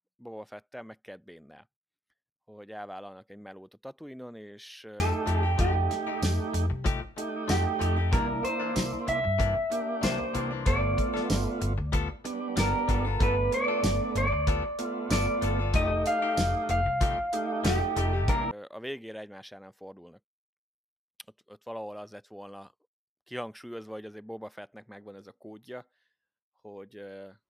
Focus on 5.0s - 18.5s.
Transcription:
Already playing: fingered electric bass F2, clean electric guitar F3 A3 D#4 G4 A4, tonewheel organ A3 D#4 G4
5.12 muted clean electric guitar stroke
5.26 fingered electric bass F2, clean electric guitar F3 A3 D#4 G4, closed hi-hat
5.42 clean electric guitar A3 D#4 G4
5.58 fingered electric bass F2, clean electric guitar F3 A3 D#4 G4, tonewheel organ A3 D#4 G4, kick, closed hi-hat
5.75 muted clean electric guitar stroke
5.90 muted clean electric guitar stroke, snare, closed hi-hat
6.07 clean electric guitar A3 D#4 G4
6.22 fingered electric bass F2, muted clean electric guitar stroke, snare, closed hi-hat, tambourine
6.54 fingered electric bass F2, muted clean electric guitar stroke, closed hi-hat
6.70 fingered electric bass C2, muted clean electric guitar stroke
6.84 clean electric guitar F3 A3 D#4 G4, kick, closed hi-hat
7.01 muted clean electric guitar stroke
7.17 tonewheel organ A3 D#4 G4, muted clean electric guitar stroke, closed hi-hat
7.48 fingered electric bass F2, clean electric guitar F3 A3 D#4 G4, snare, closed hi-hat, tambourine
7.65 muted clean electric guitar stroke
7.79 fingered electric bass F2, clean electric guitar F3 A3 D#4 G4, closed hi-hat
7.96 clean electric guitar A3 D#4 G4
8.11 fingered electric bass C2, clean electric guitar C3 E3 A#3 D4 A#4, tonewheel organ A#3 D4 E4, kick, closed hi-hat
8.28 muted clean electric guitar stroke
8.43 clean electric guitar C5, muted clean electric guitar stroke, closed hi-hat
8.60 clean electric guitar E3 A#3 D4
8.75 fingered electric bass C2, muted clean electric guitar stroke, snare, closed hi-hat, tambourine
9.07 fingered electric bass C2, clean electric guitar E5, muted clean electric guitar stroke, closed hi-hat
9.24 fingered electric bass G2, muted clean electric guitar stroke
9.39 clean electric guitar C3 E3 A#3 D4, kick, closed hi-hat
9.55 muted clean electric guitar stroke
9.70 tonewheel organ A#3 D4 G4, muted clean electric guitar stroke, closed hi-hat
10.02 fingered electric bass C2, clean electric guitar C3 E3 A#3 D4 C5, snare, closed hi-hat, tambourine
10.19 muted clean electric guitar stroke
10.34 fingered electric bass C2, clean electric guitar C3 E3 A#3 D4, closed hi-hat
10.51 clean electric guitar E3 A#3 D4
10.66 fingered electric bass G1, clean electric guitar G3 B3 F4 A4 D5, tonewheel organ A3 B3 F4, kick, closed hi-hat
10.82 muted clean electric guitar stroke
10.97 muted clean electric guitar stroke, kick, closed hi-hat
11.14 clean electric guitar B3 F4 A4, snare
11.29 fingered electric bass G1, muted clean electric guitar stroke, snare, closed hi-hat, tambourine
11.61 fingered electric bass G1, muted clean electric guitar stroke, closed hi-hat
11.78 fingered electric bass D2, muted clean electric guitar stroke
11.92 clean electric guitar G3 B3 F4 A4, kick, closed hi-hat
12.09 muted clean electric guitar stroke
12.24 tonewheel organ G3 B3 D4, muted clean electric guitar stroke, closed hi-hat
12.56 fingered electric bass G1, clean electric guitar G3 B3 F4 A4 A#4, snare, closed hi-hat, tambourine
12.73 muted clean electric guitar stroke
12.88 fingered electric bass G1, clean electric guitar G3 B3 F4 A4, kick, closed hi-hat
13.05 clean electric guitar B3 F4 A4
13.20 fingered electric bass G1, clean electric guitar G3 B3 F4 A4 B4, tonewheel organ A3 B3 D4, kick, closed hi-hat
13.36 muted clean electric guitar stroke
13.52 clean electric guitar D5, muted clean electric guitar stroke, closed hi-hat
13.68 clean electric guitar B3 F4 A4
13.83 fingered electric bass G1, muted clean electric guitar stroke, snare, closed hi-hat, tambourine
14.15 fingered electric bass G1, clean electric guitar D5, muted clean electric guitar stroke, closed hi-hat
14.32 fingered electric bass D2, muted clean electric guitar stroke
14.47 clean electric guitar G3 B3 F4 A4, kick, closed hi-hat
14.64 muted clean electric guitar stroke
14.78 tonewheel organ A3 B3 F4, muted clean electric guitar stroke, closed hi-hat
15.10 fingered electric bass G1, clean electric guitar G3 B3 F4 A4 D5, snare, closed hi-hat, tambourine
15.27 muted clean electric guitar stroke
15.41 fingered electric bass G1, clean electric guitar G3 B3 F4 A4, closed hi-hat
15.59 clean electric guitar B3 F4 A4
15.74 fingered electric bass F1, clean electric guitar F3 A3 D#4 G4 D#5, tonewheel organ A3 D#4 G4, kick, closed hi-hat
15.91 muted clean electric guitar stroke
16.06 clean electric guitar F5, muted clean electric guitar stroke, closed hi-hat
16.22 clean electric guitar A3 D#4 G4
16.37 fingered electric bass F1, muted clean electric guitar stroke, snare, closed hi-hat, tambourine
16.69 fingered electric bass F1, clean electric guitar F5, muted clean electric guitar stroke, closed hi-hat
16.86 fingered electric bass C2, muted clean electric guitar stroke
17.01 clean electric guitar F3 A3 D#4 G4, kick, closed hi-hat
17.18 muted clean electric guitar stroke
17.33 tonewheel organ A3 D#4 G4, muted clean electric guitar stroke, closed hi-hat
17.64 fingered electric bass F1, clean electric guitar F3 A3 D#4 G4, snare, closed hi-hat, tambourine
17.81 muted clean electric guitar stroke
17.96 fingered electric bass F1, clean electric guitar F3 A3 D#4 G4, closed hi-hat
18.13 clean electric guitar A3 D#4 G4
18.28 fingered electric bass C2, clean electric guitar C3 E3 A#3 D4 A#4, tonewheel organ A#3 D4 E4, kick, closed hi-hat
18.45 muted clean electric guitar stroke

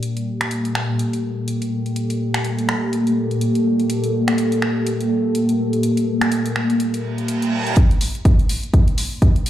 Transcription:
Already playing: analog synth pad A#3 G4
0.03 analog synth pad A4, closed hi-hat
0.17 closed hi-hat
0.41 finger snap, closed hi-hat
0.51 closed hi-hat
0.65 closed hi-hat
0.75 finger snap
0.99 closed hi-hat
1.13 closed hi-hat
1.48 closed hi-hat
1.62 closed hi-hat
1.86 closed hi-hat
1.96 closed hi-hat
2.10 closed hi-hat
2.34 finger snap, closed hi-hat
2.44 closed hi-hat
2.59 closed hi-hat
2.69 finger snap
2.93 closed hi-hat
3.07 closed hi-hat
3.31 closed hi-hat
3.41 closed hi-hat
3.55 closed hi-hat
3.80 closed hi-hat
3.90 closed hi-hat
4.04 closed hi-hat
4.28 finger snap, closed hi-hat
4.38 closed hi-hat
4.52 closed hi-hat
4.62 finger snap
4.87 closed hi-hat
5.01 closed hi-hat
5.35 closed hi-hat
5.49 closed hi-hat
5.73 closed hi-hat
5.83 closed hi-hat
5.97 closed hi-hat
6.21 finger snap, closed hi-hat
6.32 closed hi-hat
6.46 closed hi-hat
6.56 finger snap
6.70 closed hi-hat
6.80 closed hi-hat, reverse cymbal
6.94 closed hi-hat
7.18 closed hi-hat
7.28 closed hi-hat
7.42 closed hi-hat
7.67 closed hi-hat
7.76 analog synth pad A#3 G4 D5, kick, closed hi-hat
7.91 closed hi-hat
8.01 open hi-hat
8.15 closed hi-hat
8.25 kick, closed hi-hat
8.39 closed hi-hat
8.49 open hi-hat
8.63 closed hi-hat
8.74 kick, closed hi-hat
8.88 closed hi-hat
8.98 open hi-hat
9.22 kick, closed hi-hat
9.36 closed hi-hat
9.46 open hi-hat

